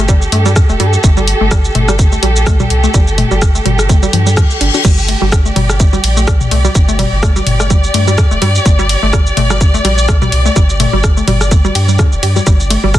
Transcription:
Already playing: G1 G4 A4
0.08 G3, kick, low bongo, shaker
0.22 shaker
0.32 G2 A3, open hi-hat
0.46 G3, low bongo, shaker
0.56 kick, cross-stick, shaker
0.69 F1 A3, shaker
0.80 G2 G3, open hi-hat, low bongo
0.93 shaker
1.04 G1 A3, kick, shaker
1.17 G3, low bongo, shaker
1.28 open hi-hat
1.41 G1 A3
1.51 G3, kick, cross-stick, low bongo, shaker
1.65 shaker
1.75 G1 A3, open hi-hat, mid tom
1.88 G3, cross-stick, low bongo, shaker
1.99 kick, shaker
2.12 A3, shaker
2.23 A#1 G3, open hi-hat, low bongo
2.36 shaker
2.47 A3, kick, cross-stick, shaker
2.60 G3, mid tom, low bongo, shaker
2.70 C2, open hi-hat
2.84 A3, shaker
2.94 G1 G3, kick, low bongo, shaker
3.08 shaker
3.18 A3, open hi-hat, mid tom
3.31 G1 G3, low bongo, shaker
3.42 kick, cross-stick, shaker
3.55 A3, shaker
3.66 G1 G3, open hi-hat, mid tom, low bongo
3.79 cross-stick, shaker
3.89 A3, kick, reverse cymbal, shaker
4.03 G3, low bongo, shaker
4.13 G2 F3, open hi-hat
4.26 G3, shaker
4.37 F3, kick, cross-stick, low bongo, shaker
4.50 shaker
4.61 G1 D4, open hi-hat
4.74 D4, low bongo, shaker
4.84 G1 G3, kick, crash, low bongo, shaker
4.98 shaker
5.08 A3, open hi-hat, ride
5.22 G1 G3, low bongo
5.32 D5, kick, cross-stick, shaker
5.46 A3, shaker
5.56 G1 G3, open hi-hat, mid tom, ride, low bongo
5.70 cross-stick, shaker
5.80 A3, kick, shaker
5.93 G3, low bongo, shaker
6.04 A#1, open hi-hat, ride
6.17 A3, shaker
6.27 G3, kick, cross-stick, low bongo, shaker
6.41 mid tom, shaker
6.51 C2 A3, open hi-hat, ride
6.65 G3, low bongo, shaker
6.75 G1, kick, shaker
6.88 A3, shaker
6.99 G3, open hi-hat, mid tom, ride, low bongo
7.12 G1
7.23 A3, kick, cross-stick, shaker
7.36 G3, low bongo, shaker
7.46 G1, open hi-hat, mid tom, ride
7.60 A3, cross-stick, shaker
7.70 G3, kick, low bongo, shaker
7.84 shaker
7.94 G2 A3, open hi-hat, ride
8.07 G3, low bongo, shaker
8.18 kick, cross-stick, shaker
8.31 F1 A3, shaker
8.42 G2 G3, open hi-hat, ride, low bongo
8.55 shaker
8.66 G1 A3, kick, shaker
8.79 G3, low bongo, shaker
8.89 open hi-hat, ride
9.03 G1 A3
9.13 G3, kick, cross-stick, low bongo, shaker
9.27 shaker
9.37 G1 A3, open hi-hat, mid tom, ride
9.50 G3, cross-stick, low bongo, shaker
9.61 kick, shaker
9.74 A3, shaker
9.85 A#1 G3, open hi-hat, ride, low bongo
9.98 shaker
10.08 A3, kick, cross-stick, shaker
10.22 G3, mid tom, low bongo, shaker
10.32 C2, open hi-hat, ride
10.46 A3, shaker
10.56 G1 G3, kick, low bongo, shaker
10.69 shaker
10.80 A3, open hi-hat, mid tom, ride
10.93 G1 G3, low bongo
11.04 kick, cross-stick, shaker
11.17 A3, shaker
11.28 G1 G3, open hi-hat, mid tom, ride, low bongo
11.41 cross-stick, shaker
11.51 A3, kick, shaker
11.65 G3, low bongo, shaker
11.75 G2 G4, open hi-hat, ride
11.88 G3, shaker
11.99 D3, kick, cross-stick, low bongo, shaker
12.12 F1, shaker
12.23 G2 G4, open hi-hat, ride
12.36 G3, low bongo, shaker
12.47 G1 G3, kick, low bongo, shaker
12.60 shaker
12.70 A3, open hi-hat, ride
12.84 G1 G3, low bongo
12.94 kick, cross-stick, shaker

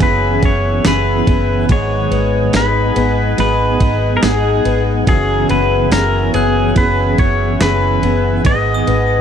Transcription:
Already playing: F#2 B3 C#4 G#4 E5 F#5 G#5 C#6
0.00 F#1 E3 B3 C#4 G#4 B4, kick, ride
0.42 F#1 C#4 C#5, kick, ride
0.84 F#1 E3 B3 C#4 G#4 B5, snare, ride, tambourine
0.88 B4
1.27 F#1 B3, kick, ride
1.69 G#1 G#2 D#3 F#3 B3 D#4 G#4 C#5 D#5, kick, ride
2.11 G#1 B3, ride
2.53 G#1 F#3 B3 D#4 G#4 B4, snare, ride, tambourine
2.96 G#1 B3, ride
3.38 G#1 F#3 B3 D#4 G#4 B4, ride
3.80 G#1 D#4, kick, ride
4.17 A#4
4.22 G#1 F#3 B3 D#4 G#4, snare, ride, tambourine
4.65 G#1 B3, ride
5.06 F#1 F#2 C#3 E3 B3 C#4 G#4 E5, kick, ride
5.49 F#1 B3 B4, ride
5.90 F#1 E3 B3 C#4 G#4 A#4, snare, ride, tambourine
6.34 F#1 B3 G#4 F#6, ride
6.75 F#1 E3 B3 C#4 G#4 B4, kick, ride
7.18 F#1 C#5, kick, ride
7.59 F#1 E3 B3 C#4 G#4 B4, snare, ride, tambourine
8.02 F#1 B3, ride
8.44 G#1 G#2 D#3 F#3 B3 D#4 G#4 D#5 F#5, kick, ride
8.74 D#6
8.87 G#1 B3, ride

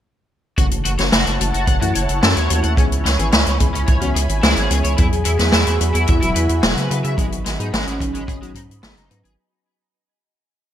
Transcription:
0.57 F#1 E3 A3 C#4 E4 F#4 C#5 F#5 A5, kick, closed hi-hat
0.71 F#1, closed hi-hat
0.85 F#1 F#4, closed hi-hat
0.98 F#1 E3 A3 C#4 F#4 C#5, snare, closed hi-hat
1.12 F#1 F#4, snare, closed hi-hat
1.26 F#1 F#4, closed hi-hat
1.40 F#1 E3 A3 C#4 F#4, closed hi-hat
1.54 F#1 F#4, closed hi-hat
1.67 F#1 F#5, kick, closed hi-hat
1.81 F#2 E3 A3 C#4 E4 F#4, closed hi-hat
1.95 F#1 C#5, closed hi-hat
2.09 F#1, closed hi-hat
2.23 F#2 E3 A3 C#4 F#4 A4, snare, closed hi-hat
2.36 D#2 C#5, closed hi-hat
2.50 D#2 E3 A3 C#4 F#4 C#5, closed hi-hat
2.63 D#2 F#5, closed hi-hat
2.77 C#2 E3 B3 C#4 G#4 G#5 B5, kick, closed hi-hat
2.92 C#2, closed hi-hat
3.05 C#2 C#4, snare, closed hi-hat
3.19 G#1 E3 B3 C#4 G#4, closed hi-hat
3.32 C#2 C#4, snare, closed hi-hat
3.46 C#2 C#4, closed hi-hat
3.60 C#2 E3 B3 C#4 G#4, kick, closed hi-hat
3.74 C#2 C#4, closed hi-hat
3.87 C#2 C#5, kick, closed hi-hat
4.01 C#2 E3 B3 C#4 F#4, closed hi-hat
4.15 C#2 G#4, closed hi-hat
4.29 G#1, closed hi-hat
4.43 C#2 E3 B3 C#4 E4 G#4, snare, closed hi-hat
4.56 G#1 G#4, closed hi-hat
4.70 C#2 E3 B3 C#4 G#4, closed hi-hat
4.84 C#2 C#5, closed hi-hat
4.98 E2 F#3 B3 E4 F#4 G#4 E5 B5, kick, closed hi-hat
5.12 E2, closed hi-hat
5.25 E2 E4, closed hi-hat
5.39 E2 F#3 B3 E4 G#4 B4, snare, closed hi-hat
5.52 E2 E4, snare, closed hi-hat
5.67 E2 E4, closed hi-hat
5.81 E2 F#3 B3 E4 G#4, closed hi-hat
5.94 E2 E4, closed hi-hat
6.07 E2 E4 E5, kick, closed hi-hat
6.22 E1 F#3 B3 E4 F#4, closed hi-hat
6.35 E2 B4, closed hi-hat
6.49 E2, closed hi-hat
6.63 E1 F#3 B3 E4 G#4, snare, closed hi-hat
6.77 C#3 B4, closed hi-hat
6.91 C#3 F#3 B3 E4 G#4 B4, closed hi-hat
7.04 C#3 E5, closed hi-hat
7.18 G#1 F#3 G#3 B3 D#4 G#4 D#5 B5, kick, closed hi-hat
7.32 G#1, closed hi-hat
7.46 G#1 G#3, snare, closed hi-hat
7.59 G#2 F#3 B3 D#4 G#4, closed hi-hat
7.73 G#1 G#3 C#4, snare, closed hi-hat
7.87 G#1 G#3, closed hi-hat
8.00 G#1 F#3 B3 D#4 G#4, kick, closed hi-hat
8.14 G#1 G#3, closed hi-hat
8.28 G#1 G#4, kick, closed hi-hat
8.42 G#1 F#3 G#3 B3 D#4 F#4, closed hi-hat
8.55 G#2 D#4, kick, closed hi-hat
8.69 G#2, closed hi-hat
8.83 G#1 F#3 B3 D#4 G#4, snare, closed hi-hat
8.97 F#1 D#4, closed hi-hat
9.11 G#2 F#3 B3 D#4 B4, closed hi-hat
9.25 G#1 G#4, closed hi-hat

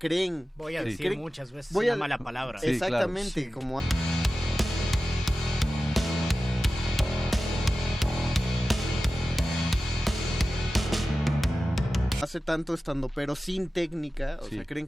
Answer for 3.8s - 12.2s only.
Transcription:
3.91 E2, kick, crash
4.24 E1, kick, crash
4.59 E1, kick, snare, crash
4.93 kick, crash
5.27 E1, kick, crash
5.61 D2, kick, crash
5.96 E2, kick, snare, crash
6.30 B1, kick, crash
6.64 E1, kick, crash
6.99 E1, kick, crash
7.32 E1, kick, snare, crash
7.67 kick, crash
8.02 E1, kick, crash
8.36 B1, kick, crash
8.70 E1, kick, snare, crash
9.04 E1, kick, crash
9.38 E2, kick, crash
9.72 E1, kick, crash
10.07 E1, kick, snare, crash
10.41 kick, crash
10.75 E1, kick, snare
10.92 snare
11.09 D2
11.27 high tom
11.43 E2, kick, mid tom
11.77 B1, floor tom
11.95 floor tom
12.12 C2, kick, crash

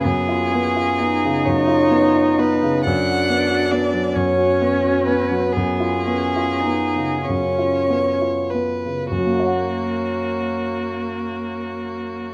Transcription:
0.04 F#2 B3 G#4
0.29 F4
0.51 B3 C#4
0.76 F4
0.98 B3 D#4
1.25 C#3
1.45 F#2 C#5
1.68 F4
1.91 B3
2.15 F4
2.39 B3 B4
2.63 C#3
2.84 F#2 D4 F#5
3.11 F#4
3.30 B3
3.51 F#4
3.71 B3 D5
3.94 F#3
4.14 F#2 C#4 C#5
4.38 F#4
4.61 B3
4.84 F#4
5.05 B3 B4
5.31 F#3
5.49 B3 G#4
5.57 F#2
5.80 F4
6.02 C#4
6.07 B3
6.36 F4
6.60 D#4
6.66 B3
6.96 C#3
7.22 C#4 C#5
7.29 F#2
7.59 F4
7.90 B3
8.22 F4
8.50 B4
8.54 B3
8.86 C#3
9.07 A#3
9.11 F#2 F#4
9.18 F#3
9.25 A#3
9.33 F#4
9.40 C#5
9.46 F#5

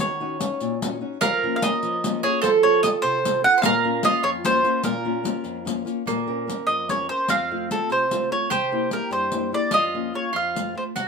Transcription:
Already playing: C#4 D#4 F#4
0.00 D#3 C#5, riq
0.20 C#4 D#4 F#4
0.40 C#4 D#4 F#4, riq
0.60 A#2, riq
0.82 C#4 D#4 F#4, riq
1.01 C#4 D#4 F#4
1.21 F3 A#4 F5, riq
1.43 A#3 C#4 F4
1.56 F5
1.62 A#3 C#4 F4 D#5, riq
1.83 F3, riq
2.04 A#3 C#4 F4, riq
2.23 A#3 C#4 F4 G#4 C#5, riq
2.42 F3 A4 C5, riq
2.63 C4 F4 A4 C#5
2.83 C4 F4 A4 D#5, riq
3.02 C3 C5, riq
3.25 C4 F4 A4, riq
3.44 C4 F4 A4 F#5, riq
3.58 C5
3.62 A#2 A#4 F5, riq
3.84 A#3 C#4 F4
4.03 A#3 C#4 F4 D#5, riq
4.23 F2 C#5, riq
4.44 A#3 C#4 F4 C5, riq
4.63 A#3 C#4 F4, riq
4.83 A#2 A#4, riq
5.05 A#3 C#4 F4
5.23 A#3 C#4 F4, riq
5.44 F2, riq
5.65 A#3 C#4 F4, riq
5.85 A#3 C#4 F4, riq
6.06 A#2 A#3, riq
6.27 C4 C#4 A#4
6.47 C4 C#4 A#4, riq
6.67 F2 D#5, riq
6.89 C4 C#4 A#4 C#5, riq
7.09 C4 C#4 A#4 C5
7.28 F2 C4 F5, riq
7.51 A3 C4 F4
7.70 A3 C4 F4 A4, riq
7.90 C3 C5, riq
8.11 A3 C4 F4, riq
8.31 A3 C4 F4 C#5
8.50 C3 G4 C5, riq
8.72 A#3 C4 E4
8.91 A#3 C4 E4 A#4, riq
9.11 G2 C5, riq
9.32 A#3 C4 E4, riq
9.52 A#3 C4 E4 D5
9.71 F2 F4 D#5, riq
9.94 A#3 C#4 F4
10.14 A#3 C#4 F4 C#5
10.33 F2 F4 F5
10.55 A3 C4 F4, riq
10.74 A3 C4 F4 C5
10.95 C3 F#4, riq

